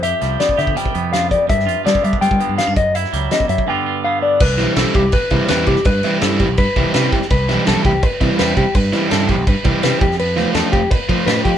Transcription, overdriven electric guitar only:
X:1
M:4/4
L:1/8
Q:1/4=166
K:C
V:1 name="Overdriven electric guitar"
z8 | z8 | z8 | z [E,G,CE] [E,G,CE] z2 [E,G,CE] [E,G,CE] z |
z [E,G,CE] [E,G,CE] z2 [E,G,CE] [E,G,CE] z | z [E,G,CE] [E,G,CE] z2 [E,G,CE] [E,G,CE] z | z [E,G,CE] [E,G,CE] z2 [E,G,CE] [E,G,CE] z | z [F,A,CF] [F,A,CF] z2 [F,A,CF] [F,A,CF] z |]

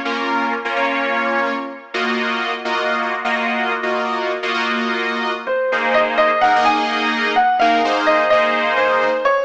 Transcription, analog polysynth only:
X:1
M:4/4
L:1/16
Q:1/4=127
K:Abmix
V:1 name="Analog polysynth"
[B,DFB]4 z [B,DFB] [B,DFd]6- [B,DFd] z3 | [B,FGe]4- [B,FGe] z [B,FGe]4 z [B,FGe]4 z | [B,FGe]4 z [B,FGe] [B,FGe]6- [B,FGe] z3 | [B,EAc]4- [B,EAc] z [B,EAB] [B,EAe]6- [B,EAe] z2 |
[B,EAB]2 [B,EAc]3 z [B,EAc]6- [B,EAc] z3 |]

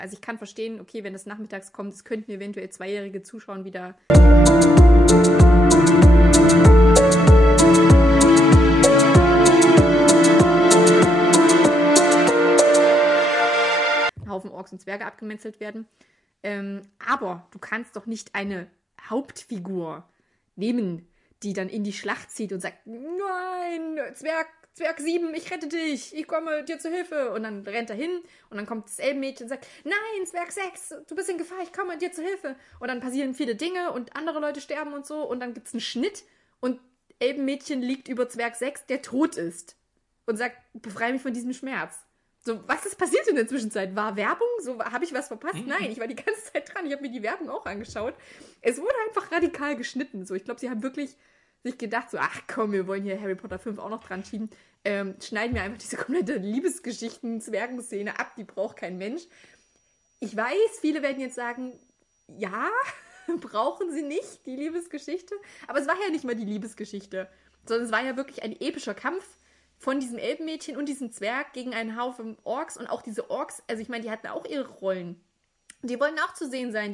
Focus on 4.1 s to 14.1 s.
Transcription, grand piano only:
X:1
M:4/4
L:1/8
Q:1/4=96
K:Dm
V:1 name="Grand piano"
D E F A F E D E | A ^c A E ^C E A c | F E D E F A F E | D F B d z4 |]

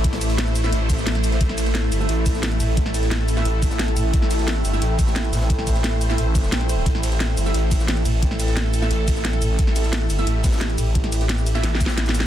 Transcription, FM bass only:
X:1
M:4/4
L:1/8
Q:1/4=176
K:Am
V:1 name="FM bass" clef=bass
A,,,4 z4 | z6 z A,,,- | A,,,4 z3 A,,, | z6 z A,,,- |
A,,,4 A,,,2 z2 | z6 z A,,,- | A,,,4 z3 A,,, | z6 z A,,,- |
A,,,4 z4 |]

